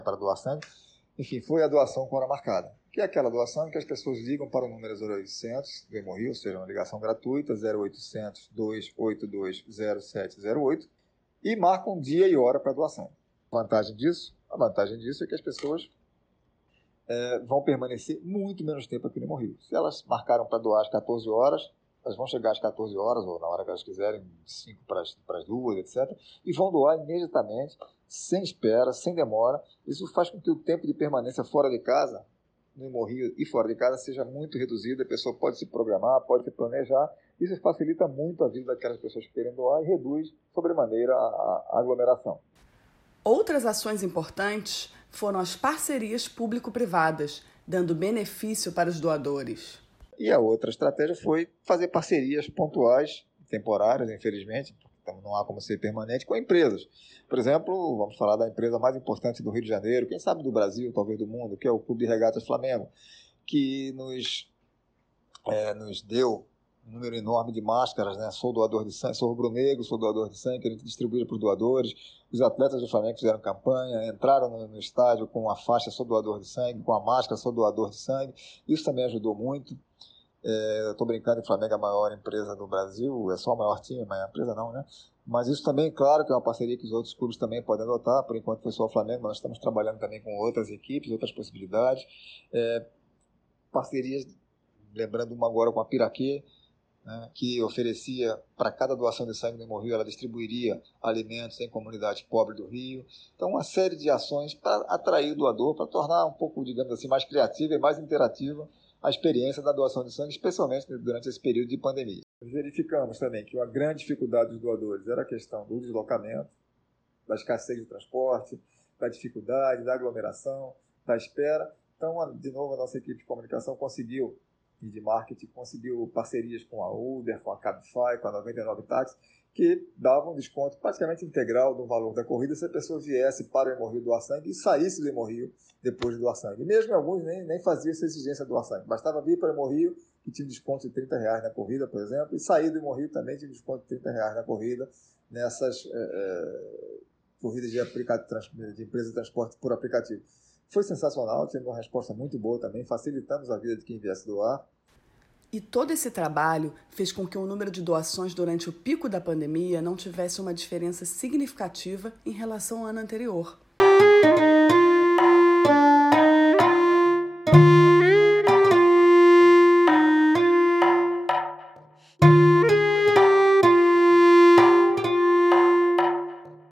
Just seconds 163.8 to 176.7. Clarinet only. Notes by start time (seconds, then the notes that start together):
Already playing: G4
164.01 G#4
164.24 D#4
164.31 F4
164.39 D#4
164.72 F4
165.20 F4
165.68 D4
166.15 D#4
166.53 G4
166.61 F4
167.54 F4
168.01 G#4
168.43 G#4
168.47 G4
168.72 F4
169.88 D#4
170.35 F4
172.22 F4
172.63 A#4
172.69 G#4
173.17 G4
173.63 F4
175.06 F4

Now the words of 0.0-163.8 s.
para doar sangue, enfim, foi a doação com hora marcada, que é aquela doação em que as pessoas ligam para o número 0800 do Hemorrio, ou seja, uma ligação gratuita, 0800 282 0708, e marcam dia e hora para a doação. A vantagem disso? A vantagem disso é que as pessoas é, vão permanecer muito menos tempo aqui no Hemorrio. Se elas marcaram para doar às 14 horas, elas vão chegar às 14 horas, ou na hora que elas quiserem, 5 para as, para as 2, etc., e vão doar imediatamente, sem espera, sem demora. Isso faz com que o tempo de permanência fora de casa, no Hemorrio e fora de casa, seja muito reduzido. A pessoa pode se programar, pode se planejar. Isso facilita muito a vida daquelas pessoas que querem doar e reduz, sobremaneira, a, a aglomeração. Outras ações importantes foram as parcerias público-privadas, dando benefício para os doadores. E a outra estratégia foi fazer parcerias pontuais, temporárias, infelizmente, então não há como ser permanente, com empresas. Por exemplo, vamos falar da empresa mais importante do Rio de Janeiro, quem sabe do Brasil, talvez do mundo, que é o Clube Regatas Flamengo, que nos, é, nos deu um número enorme de máscaras, né? Sou doador de sangue, sou rubro-negro, sou doador de sangue, que a gente distribuía para os doadores. Os atletas do Flamengo fizeram campanha, entraram no, no, estádio com a faixa sou doador de sangue, com a máscara sou doador de sangue. Isso também ajudou muito. É, Estou brincando o Flamengo é a maior empresa do Brasil, é só o maior time, mas a empresa não, né? Mas isso também, claro, que é uma parceria que os outros clubes também podem adotar. Por enquanto foi só o Flamengo, nós estamos trabalhando também com outras equipes, outras possibilidades. É, parcerias, lembrando uma agora com a Piraquê, né, que oferecia para cada doação de sangue no Hemorrio, ela distribuiria alimentos em comunidades pobres do Rio. Então, uma série de ações para atrair o doador, para tornar um pouco, digamos assim, mais criativa e mais interativa a experiência da doação de sangue, especialmente durante esse período de pandemia. Verificamos também que uma grande dificuldade dos doadores era a questão do deslocamento, da escassez de transporte, da dificuldade, da aglomeração, da espera. Então, de novo, a nossa equipe de comunicação conseguiu e de marketing conseguiu parcerias com a Uber, com a Cabify, com a 99 Táxi, que davam desconto praticamente integral do valor da corrida se a pessoa viesse para o Hemorrio doar sangue e saísse do Hemorrio depois de doar sangue. E mesmo alguns nem, nem faziam essa exigência de doar sangue. Bastava vir para o Hemorrio, que tinha desconto de 30 reais na corrida, por exemplo, e sair do Hemorrio também tinha desconto de 30 reais na corrida nessas é, é, corridas de, de empresa de transporte por aplicativo. Foi sensacional, tivemos uma resposta muito boa também, facilitamos a vida de quem viesse doar. E todo esse trabalho fez com que o número de doações durante o pico da pandemia não tivesse uma diferença significativa em relação ao ano anterior.